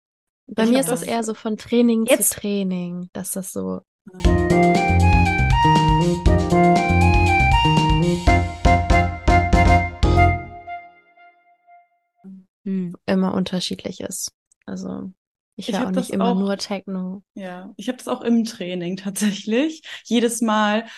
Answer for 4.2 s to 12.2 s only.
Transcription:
<<
  \new Staff \with { instrumentName = "Flute" } { \time 4/4 \key f \minor \tempo 4 = 119 ees''8 f''8 g''8 aes''8 g''8 bes''4 r8 | ees''8 f''8 g''8 aes''8 g''8 bes''4 r8 | f''16 r8 f''16 r16 f''16 r8 f''16 r16 f''16 f''16 r8. f''16 | r1 | }
  \new Staff \with { instrumentName = "Tine electric piano" } { \time 4/4 \key f \minor <f bes ees' f'>8 <f bes ees' g'>4. r2 | <f bes ees' g'>8 <f bes ees' f'>4. r2 | <c' ees' f'>16 r8 <c' ees' f'>16 r16 <c' ees' f'>16 r8 <c' ees' f'>16 r16 <c' ees' f'>16 <c' ees' f'>16 r8 <f bes ees' aes'>8 | r1 | }
  \new Staff \with { instrumentName = "Fingered electric bass" } { \clef bass \time 4/4 \key f \minor f,16 r16 f8 r16 f,8 f,16 r16 c,16 r16 ees8. f16 r16 | f,16 r16 f8 r16 f,8 f,16 r16 c,16 r16 ees8. f16 r16 | f,16 r8 f,16 r16 f,16 r8 f,16 r16 f,16 f,16 r8 f,,8 | r1 | }
  \new DrumStaff \with { instrumentName = "Drums" } \drummode { \time 4/4 <hh bd>16 hh16 hh16 hh16 <hh sn>16 hh16 hh16 bd16 hh16 hh16 <hh bd>16 hh16 <hh sn>16 <hh bd>16 <hho sn>16 hh16 | <hh bd>16 <hh sn>16 hh16 hh16 <hh sn>16 hh16 hh16 <hh bd>16 hh16 hh16 <hh bd>16 hh16 <hh sn>16 <hh bd>16 hho8 | <bd sn>8. <bd sn>16 r16 <bd sn>8. <bd sn>8 <bd sn>16 <bd sn>16 r8 <cymc bd>8 | r4 r4 r4 r4 | }
>>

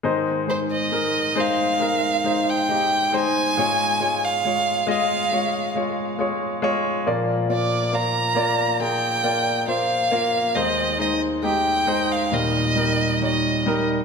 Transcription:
<<
  \new Staff \with { instrumentName = "Violin" } { \time 4/4 \key aes \major \tempo 4 = 68 r8 c''16 ees''8. f''4~ f''16 g''8. aes''8~ | aes''8. f''8. f''4 r4. | r8 d''8 bes''4 g''4 f''4 | ees''8 ees''8 g''8. f''16 ees''4 ees''8. r16 | }
  \new Staff \with { instrumentName = "Grand piano" } { \time 4/4 \key aes \major <aes ees' c''>8 <aes ees' c''>8 <aes ees' bes'>8 <aes ees' c''>8 <aes ees' bes'>8 <aes ees' c''>8 <aes ees' g'>8 <aes ees' c''>8 | <aes f' des''>8 <aes f' des''>8 <aes f' des''>8 <aes f' ees''>8 <aes f' des''>8 <aes f' des''>8 <aes f' des''>8 <aes f' des''>8 | <bes f' d''>8 <bes f' d''>8 <bes f' f''>8 <bes f' d''>8 <bes f' aes'>8 <bes f' d''>8 <bes f' c''>8 <bes f' f''>8 | <aes ees' c''>8 <aes ees' c''>8 <aes ees' g'>8 <aes ees' c''>8 <g ees' bes'>8 <g ees' bes'>8 <g ees' des''>8 <g ees' bes'>8 | }
  \new Staff \with { instrumentName = "Grand piano" } { \clef bass \time 4/4 \key aes \major <aes, ees>1 | aes,1 | <bes, f>1 | <ees, ees>2 <ees, bes,>2 | }
>>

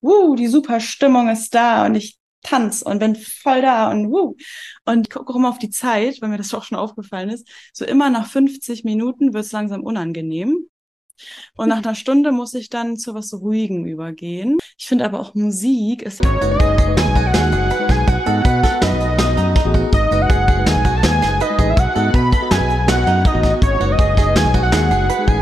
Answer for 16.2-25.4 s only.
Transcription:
<<
  \new Staff \with { instrumentName = "Analog synth lead" } { \time 5/4 \key gis \phrygian \tempo 4 = 162 cis''8. dis''4~ dis''16 gis''8. fis''4.~ fis''16 gis''8 | fis''2 dis''2~ dis''8 r8 | dis''8. fis''4~ fis''16 gis''8. a''16 gis''4 dis''8. e''16 | fis''4 b''4 gis''4 fis''4 dis''8. r16 |
cis''8. dis''4~ dis''16 gis''8. fis''4.~ fis''16 gis''8 | }
  \new Staff \with { instrumentName = "Five-string banjo" } { \time 5/4 \key gis \phrygian r8 fis'8 gis'8 gis'4 fis'8 gis'8 gis'8 b'8 gis'8 | fis'8 a'8 b'8 a'8 b'4 fis'8 dis'8 dis'8 fis'8 | r8 fis'8 gis'8 gis'4 fis'8 gis'8 gis'8 b'8 gis'8 | fis'8 a'8 b'8 a'8 b'4 fis'8 dis'8 dis'8 fis'8 |
r8 fis'8 gis'8 gis'4 fis'8 gis'8 gis'8 b'8 gis'8 | }
  \new Staff \with { instrumentName = "Tine electric piano" } { \time 5/4 \key gis \phrygian r8 <gis dis' b'>4 r16 <gis dis' b'>4 r16 <gis dis' fis'>4 r16 <gis dis' b'>8. | r8 <b fis' dis''>4 r16 <b fis' b'>4 r16 <b fis' dis''>4 r16 <b fis' gis'>8. | r8 <gis dis' b'>4 r16 <gis dis' b'>4 r16 <gis dis' b'>4 r16 <gis dis' b'>8. | r8 <b fis' dis''>4 r16 <b fis' dis''>4 r16 <b fis' dis''>4 r16 <b fis' dis''>8. |
r8 <gis dis' b'>4 r16 <gis dis' b'>4 r16 <gis dis' gis'>4 r16 <gis dis' gis'>8. | }
  \new Staff \with { instrumentName = "Fingered electric bass" } { \clef bass \time 5/4 \key gis \phrygian gis,,8 fis,,8 fis,,4 dis,16 b,,8. dis,8 fis,,8 r8 b,,8 | b,,16 r16 gis,8 b,8 r8 fis,16 b,,4~ b,,16 fis,8 r16 a,,8 r16 | gis,,8 fis,,8 fis,,4 dis,16 b,,8. dis,8 fis,,8 r8 a,,8 | b,,16 r16 gis,8 b,8 r8 fis,16 b,,4~ b,,16 fis,8 r16 a,,8 r16 |
gis,,8 fis,,8 fis,,4 dis,16 b,,8. dis,8 fis,,8 r8 a,,8 | }
  \new DrumStaff \with { instrumentName = "Drums" } \drummode { \time 5/4 <hh bd>8 hh8 <hh bd>8 <hh bd>8 <hh sn>8 <hh bd>8 <hh sn>8 hh8 hh8 <hh bd sn>8 | <hh bd>8 hh8 <hh bd>8 <hh bd sn>8 <hh sn>8 hh8 <hh sn>8 hh8 <hh bd sn>8 <hh bd>8 | <hh bd>8 hh8 <hh bd>8 <hh bd>8 <hh sn>8 <hh bd>8 <hh sn>8 <hh sn>8 hh8 <hh bd>8 | <hh bd>8 hh8 <hh bd>8 <hh bd>8 <hh sn>8 hh8 <hh sn>8 hh8 <hh bd>8 <hh bd sn>8 |
<hh bd>8 hh8 <hh bd>8 <hh bd sn>8 <hh sn>8 <hh bd>8 <hh sn>8 hh8 hh8 <hh bd>8 | }
>>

